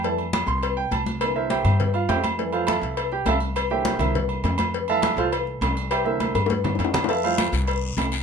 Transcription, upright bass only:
\new Staff \with { instrumentName = "Upright bass" } { \clef bass \time 4/4 \key f \major \tempo 4 = 204 f,4. c,4. c,4~ | c,4. g,4. f,4~ | f,4. c,4. c,4~ | c,4. c,4. f,4~ |
f,4. c,4. c,4~ | c,4. g,4. f,4~ | f,4. c,4. c,4 | }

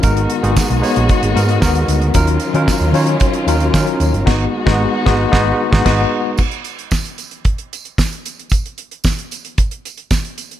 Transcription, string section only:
\new Staff \with { instrumentName = "String section" } { \time 4/4 \key aes \dorian \tempo 4 = 113 << { <aes ces' ges'>1 | <ges des' f'>1 | <aes ces' ges'>1 | r1 |
r1 | } \\ { ees1~ | ees1~ | ees1 | r1 |
r1 | } >> }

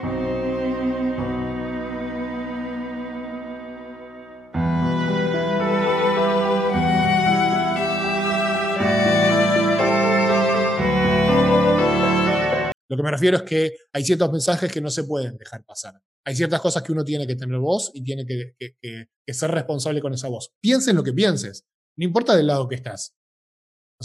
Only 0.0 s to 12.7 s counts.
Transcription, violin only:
\new Staff \with { instrumentName = "Violin" } { \time 4/4 \key e \minor \tempo 4 = 57 c''4 b'2~ b'8 r8 | r8 b'4. fis''4 e''4 | d''4 c''4 b'4 a'4 | }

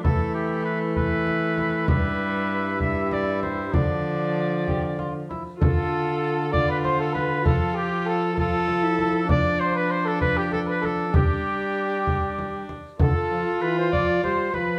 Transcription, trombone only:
\new Staff \with { instrumentName = "Trombone" } { \clef bass \time 6/8 \key d \dorian \tempo 4. = 65 e2. | g,2. | d2~ d8 r8 | d2. |
f2.~ | f2. | g2~ g8 r8 | d8 f8 e8 f8 g8 f8 | }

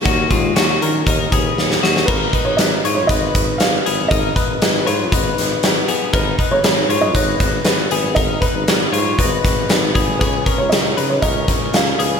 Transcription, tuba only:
\new Staff \with { instrumentName = "Tuba" } { \clef bass \time 4/4 \key gis \dorian \tempo 4 = 118 dis,8 dis,8 dis,8 dis8 dis,8 dis,8 dis,8 dis,8 | gis,,8 r16 gis,,16 gis,,8 gis,8 gis,,8 gis,,8 gis,,8 gis,,8 | gis,,8 r16 gis,,16 gis,,8 gis,8 gis,,8 gis,,8 gis,,8 r8 | gis,,8 r16 gis,,16 gis,,8 gis,8 gis,,8 gis,,8 gis,,8 gis,,8 |
gis,,8 r16 gis,,16 gis,,8 gis,8 gis,,8 gis,,8 gis,,8 gis,,8 | cis,8 r16 cis,16 cis,8 cis8 cis,8 cis,8 cis,8 cis,8 | }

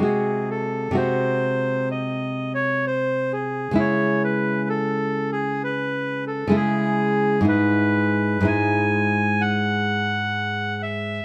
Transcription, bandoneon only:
\new Staff \with { instrumentName = "Bandoneon" } { \time 4/4 \key cis \minor \tempo 4 = 64 gis'8 a'8 bis'4 \tuplet 3/2 { dis''4 cis''8 } bis'8 gis'8 | cis''8 b'8 \tuplet 3/2 { a'4 gis'8 b'4 a'8 } gis'4 | \key e \major b'4 gis''4 fis''4. e''8 | }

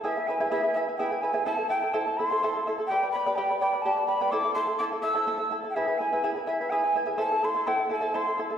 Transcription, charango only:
\new Staff \with { instrumentName = "Charango" } { \time 6/8 \key a \minor \tempo 4. = 84 <e' gis' b' e'' gis''>16 <e' b' gis''>16 <e' b' e'' gis''>16 <e' gis' b' e'' gis''>16 <e' gis' b' e'' gis''>16 <e' b' gis''>16 <e' b' e'' gis''>16 <e' b' gis''>16 <e' gis' b' e'' gis''>16 <e' b' gis''>16 <e' b' e'' gis''>16 <e' gis' b' e'' gis''>16 | <e' a' c'' e'' a''>16 <e' a' a''>16 <e' a' e'' a''>16 <e' a' a''>16 <e' a' c'' e'' a''>16 <e' a' a''>16 <e' a' e'' a''>16 <e' a' c'' e'' a''>16 <e' a' c'' e'' a''>16 <e' a' a''>16 <e' a' e'' a''>16 <e' a' a''>16 | <g' b' d'' g'' b''>16 <b' d'' b''>16 <b' d'' g'' b''>16 <g' b' d'' g'' b''>16 <g' b' d'' g'' b''>16 <b' d'' b''>16 <b' d'' g'' b''>16 <b' d'' b''>16 <g' b' d'' g'' b''>16 <b' d'' b''>16 <b' d'' g'' b''>16 <g' b' d'' g'' b''>16 | <e' a' c'' e'' a''>16 <e' a' a''>16 <e' a' e'' a''>16 <e' a' a''>16 <e' a' c'' e'' a''>16 <e' a' a''>16 <e' a' e'' a''>16 <e' a' c'' e'' a''>16 <e' a' c'' e'' a''>16 <e' a' a''>16 <e' a' e'' a''>16 <e' a' a''>16 |
<e' gis' b' e'' gis''>16 <e' b' gis''>16 <e' b' e'' gis''>16 <e' gis' b' e'' gis''>16 <e' gis' b' e'' gis''>16 <e' b' gis''>16 <e' b' e'' gis''>16 <e' b' gis''>16 <e' gis' b' e'' gis''>16 <e' b' gis''>16 <e' b' e'' gis''>16 <e' gis' b' e'' gis''>16 | <e' a' c'' e'' a''>16 <e' a' a''>16 <e' a' e'' a''>16 <e' a' a''>16 <e' a' c'' e'' a''>16 <e' a' a''>16 <e' a' e'' a''>16 <e' a' c'' e'' a''>16 <e' a' c'' e'' a''>16 <e' a' a''>16 <e' a' e'' a''>16 <e' a' a''>16 | }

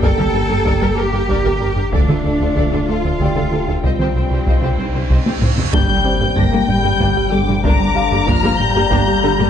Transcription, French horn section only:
\new Staff \with { instrumentName = "French horn section" } { \clef bass \time 6/8 \key g \minor \tempo 4. = 63 << { g'2. | f'2.~ | f'4. ees'4 r8 | g4 bes8 g4 d8 |
d4 f8 g4. | } \\ { bes2. | a2. | g2~ g8 r8 | r2. |
r2. | } >> }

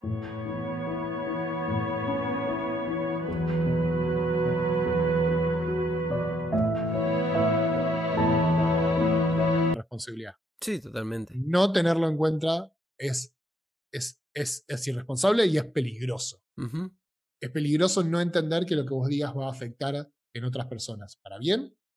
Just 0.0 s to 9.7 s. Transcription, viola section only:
\new Staff \with { instrumentName = "Viola section" } { \time 4/4 \key a \major \tempo 4 = 74 <b cis''>1 | <fis b'>2.~ <fis b'>8. r16 | r8 b4 b4 b4 b8 | }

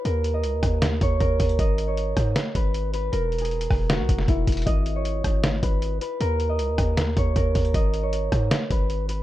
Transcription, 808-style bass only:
\new Staff \with { instrumentName = "808-style bass" } { \clef bass \time 4/4 \key gis \minor \tempo 4 = 156 dis,4 cis,16 dis,16 dis,4 dis,8 dis,8 dis,8 | gis,,4. gis,8 r8 gis,,4. | e,,4. e,,8. b,,16 e,,8 e,,8 e,,8 | gis,,4. gis,,4 gis,,4 r8 |
dis,4 cis,16 dis,16 dis,4 dis,8 dis,8 dis,8 | gis,,4. gis,8 r8 gis,,4. | }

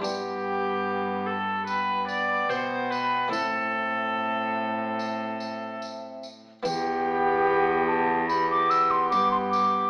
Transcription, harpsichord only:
<<
  \new Staff \with { instrumentName = "Harpsichord" } { \time 4/4 \key e \phrygian \tempo 4 = 73 <g d' g'>1 | <a c' e'>1 | <b e'>1 | }
  \new Staff \with { instrumentName = "Harpsichord" } { \clef bass \time 4/4 \key e \phrygian g,2. b,4 | a,2.~ a,8. r16 | e,2. g,4 | }
>>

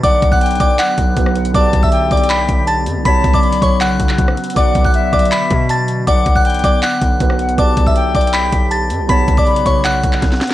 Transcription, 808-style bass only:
\new Staff \with { instrumentName = "808-style bass" } { \clef bass \time 4/4 \key b \minor \tempo 4 = 159 b,,8 b,,4 b,,8 r8 b,,8 b,,4 | b,,8 b,,4 b,,4 b,,4 fis,16 b,,16 | b,,8 b,,4 b,,4 b,,8 b,,8 r8 | b,,8 b,,4 b,,8 r8 b,4. |
b,,8 b,,4 b,,8 r8 b,,8 b,,4 | b,,8 b,,4 b,,4 b,,4 fis,16 b,,16 | b,,8 b,,4 b,,4 b,,8 b,,8 r8 | }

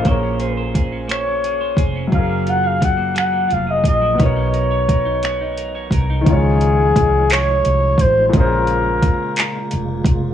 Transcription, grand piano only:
\new Staff \with { instrumentName = "Grand piano" } { \time 6/8 \key des \major \tempo 4. = 58 <bes, bes des' aes' bes'>2. | <ges des' aes' bes'>2. | <ces ces' ees' bes' des''>2. | <ees des' ees' f' des''>2. |
<bes, bes des' aes' c''>2. | }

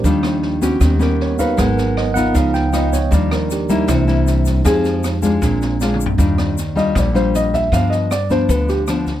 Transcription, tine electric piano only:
<<
  \new Staff \with { instrumentName = "Tine electric piano" } { \time 4/4 \key ees \major \tempo 4 = 156 g'8 r4 ges'8 g'8 bes'8 des''8 f''8 | ges''8 bes'8 ees''8 ges''8 f''8 g''8 ees''8 des''8 | d''8 bes'8 g'8 ees'8 e'2 | r1 |
r8 d''4. r2 | r1 | }
  \new Staff \with { instrumentName = "Tine electric piano" } { \time 4/4 \key ees \major <f g d'>8 r4. <g ces' des'>8 r4. | <ges ces' bes'>2 <f ces' ees'>4. r8 | <f g d'>2 <e bes d'>2 | <aes ees' g'>4. r8 <aes c' d'>8 r4. |
r1 | r1 | }
>>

